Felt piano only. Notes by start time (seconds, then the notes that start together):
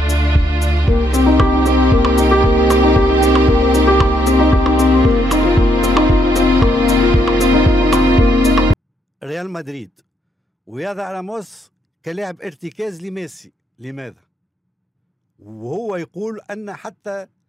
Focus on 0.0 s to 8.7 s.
0.88 A#3
1.13 C4
1.26 D#4
1.39 G4
1.53 D#4
1.66 C4
1.92 A#3
2.05 C4
2.18 D#4
2.31 G4
2.44 A#3
2.70 C4
2.83 D#4
2.96 G4
3.09 D#4
3.22 C4
3.48 A#3
3.61 C4
3.74 D#4
3.87 G4
4.00 A#3
4.26 C4
4.39 D#4
4.52 G4
4.66 D#4
4.79 C4
5.05 A#3
5.18 C4
5.31 D#4
5.43 F4
5.57 A#3
5.83 C4
5.96 D#4
6.09 F4
6.23 D#4
6.36 C4
6.61 A#3
6.75 C4
6.88 D#4
7.01 F4
7.14 A#3
7.40 C4
7.53 D#4
7.66 F4
7.80 D#4
7.92 C4
8.19 A#3
8.31 C4
8.45 D#4
8.58 C4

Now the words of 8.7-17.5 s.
ريال مدريد ويضع راموس كلاعب ارتكاز لميسي. لماذا؟ وهو يقول أن حتى